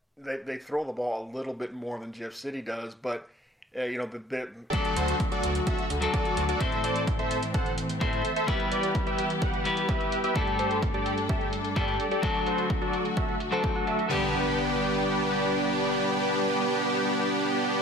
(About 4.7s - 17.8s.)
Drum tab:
HH |xxxxxxxxxxxxxxxx|xxxxxxxxxxxxxxxx|xxxxxxxxxxxxxxxx|xxxxxxxxxxxxxxxx|
BD |o---o---o---o---|o---o---o---o---|o---o---o---o---|o---o---o---o---|

HH |xxxxxxxxxxxxxxxx|----------------|----------------|
BD |o---o---o---o---|----------------|----------------|